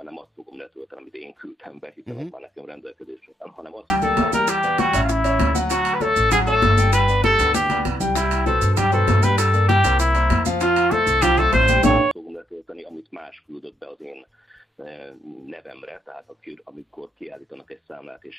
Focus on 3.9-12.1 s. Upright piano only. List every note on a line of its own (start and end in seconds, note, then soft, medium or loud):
4.02 4.27 A#3 medium
4.02 4.27 G4 medium
4.02 4.28 D5 medium
4.32 4.58 G3 medium
4.32 4.58 G4 medium
4.32 4.58 G5 medium
4.64 4.76 B3 medium
4.64 4.76 B4 medium
4.64 4.76 D5 medium
4.78 4.91 G3 medium
4.78 4.91 G4 medium
4.78 4.92 G5 medium
4.94 5.19 C#4 medium
4.94 5.19 C#5 medium
4.94 5.19 E5 medium
5.24 5.49 C#4 medium
5.24 5.50 C#5 medium
5.24 5.50 E5 medium
5.55 5.67 F#3 medium
5.55 5.68 F#4 medium
5.55 5.68 F#5 medium
5.70 5.96 F#3 medium
5.70 5.96 F#4 medium
5.70 5.96 F#5 medium
6.01 6.26 A3 medium
6.01 6.26 A4 medium
6.01 6.26 C#5 medium
6.32 6.44 F#3 medium
6.32 6.44 F#4 medium
6.32 6.45 F#5 medium
6.47 6.72 A3 medium
6.47 6.72 A4 medium
6.47 6.73 C#5 medium
6.78 7.03 G3 medium
6.78 7.03 G4 medium
6.78 7.03 G5 medium
7.08 7.21 B3 medium
7.08 7.21 B4 medium
7.08 7.21 D5 medium
7.24 7.36 G3 medium
7.24 7.37 G4 medium
7.24 7.37 G5 medium
7.40 7.64 B3 medium
7.40 7.65 B4 medium
7.40 7.65 D5 medium
7.70 7.95 B3 medium
7.70 7.95 B4 medium
7.70 7.95 D5 medium
8.00 8.13 G3 medium
8.00 8.13 G4 medium
8.00 8.13 G5 medium
8.16 8.41 G3 medium
8.16 8.41 G4 medium
8.16 8.41 G5 medium
8.46 8.72 B2 medium
8.46 8.72 B4 medium
8.46 8.72 C5 medium
8.77 8.89 G3 medium
8.77 8.90 G4 medium
8.77 8.90 G5 medium
8.92 9.17 B2 medium
8.92 9.17 B4 medium
8.92 9.18 C5 medium
9.22 9.48 G3 medium
9.22 9.48 G4 medium
9.22 9.48 G5 medium
9.53 9.66 A#3 medium
9.53 9.66 A#4 medium
9.53 9.66 D5 medium
9.69 9.82 G3 medium
9.69 9.82 G4 medium
9.69 9.82 G5 medium
9.84 10.09 A#3 medium
9.84 10.10 A#4 medium
9.84 10.10 C5 medium
10.15 10.40 A#3 medium
10.15 10.40 A#4 medium
10.15 10.40 C5 medium
10.46 10.58 F3 loud
10.46 10.58 F4 loud
10.46 10.59 F5 medium
10.61 10.86 F3 medium
10.61 10.86 F4 loud
10.61 10.86 F5 medium
10.92 11.17 A3 medium
10.92 11.17 A4 medium
10.92 11.17 C5 medium
11.22 11.35 F3 medium
11.22 11.35 F4 medium
11.22 11.35 F5 medium
11.38 11.63 A3 medium
11.38 11.63 A4 medium
11.38 11.63 C5 medium
11.69 11.81 G3 loud
11.69 11.81 G4 medium
11.69 11.81 G5 medium
11.84 11.94 G4 loud
11.84 11.94 A4 loud
11.84 11.94 C#5 loud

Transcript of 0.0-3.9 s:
nem azt fogom letölteni, amit én küldtem be, hiszen uh-huh. már nekem rendelkezésre áll, hanem azt